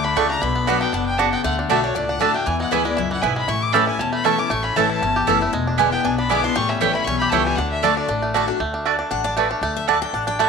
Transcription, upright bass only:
0.00 0.12 D2 medium
0.16 0.37 C#2 medium
0.42 0.82 B1 medium
0.93 1.34 F#1 medium
1.44 1.64 D2 loud
1.69 1.91 B1 medium
1.95 2.17 C#2 medium
2.20 2.42 D2 medium
2.47 2.67 E2 loud
2.72 2.94 D2 medium
2.98 3.19 C#2 medium
3.23 3.45 B1 medium
3.48 3.89 A1 loud
3.99 4.40 E1 medium
4.50 4.71 A1 loud
4.76 4.98 A1 medium
5.02 5.24 G1 medium
5.28 5.49 F#1 medium
5.53 5.94 E1 medium
6.04 6.45 B1 medium
6.56 6.76 A1 loud
6.81 7.03 A1 medium
7.06 7.28 B1 medium
7.32 7.54 C#2 medium
7.57 7.98 D2 loud
8.08 8.49 A1 medium
8.60 9.00 D2 loud
9.11 9.52 A1 medium
9.61 10.02 D2 loud
10.13 10.48 A1 medium

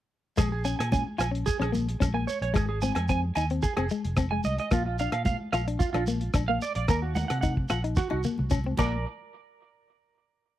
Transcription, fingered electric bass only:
0.39 0.74 A#1 medium
0.80 1.03 A#2 medium
1.19 1.42 A#1 medium
1.60 1.95 A#1 medium
2.02 2.24 A#1 medium
2.41 2.53 A#1 medium
2.55 2.90 G#1 medium
2.96 3.30 F2 medium
3.36 3.59 D#2 medium
3.77 3.88 F1 medium
4.05 4.39 F1 medium
4.46 4.57 C2 medium
4.72 5.06 A#1 loud
5.12 5.35 A#2 medium
5.53 5.76 A#1 medium
5.94 6.28 A#1 medium
6.34 6.57 A#1 medium
6.76 6.87 A#1 medium
6.89 7.24 D#2 medium
7.30 7.65 C3 medium
7.71 7.94 A#1 medium
8.12 8.23 C2 medium
8.39 8.74 C2 medium
8.79 9.04 A#1 medium

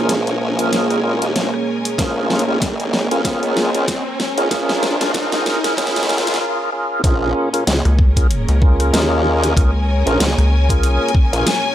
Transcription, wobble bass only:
0.00 0.39 A#1 loud
0.41 0.88 A#1 medium
0.91 1.19 G#1 loud
1.22 1.34 D#2 loud
1.35 1.51 A#1 loud
1.98 2.45 A#1 loud
2.48 3.08 G#1 loud
3.11 3.40 F2 medium
3.42 4.03 C#2 loud
4.38 4.49 C#2 loud
4.51 5.44 A#1 loud
5.77 6.39 C#2 loud
7.04 7.33 A#1 loud
7.67 7.82 C#2 loud
8.93 9.54 D#2 loud
10.07 10.18 A#1 loud
10.20 10.35 C#2 loud
11.33 11.44 A#1 loud

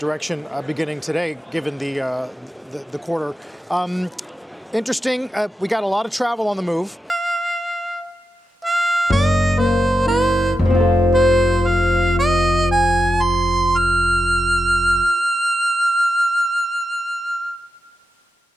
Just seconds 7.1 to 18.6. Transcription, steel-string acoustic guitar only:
9.10 10.53 F#2 medium
9.57 10.59 A#3 medium
10.07 10.52 E4 medium
10.59 15.02 F2 medium
10.65 15.08 F3 medium
10.70 15.13 C4 medium
10.75 15.17 F4 medium
10.80 15.23 A4 medium

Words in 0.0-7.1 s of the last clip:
direction uh, beginning today, given the uh, the, the, quarter. Um, interesting. Uh, we got a lot of travel on the move.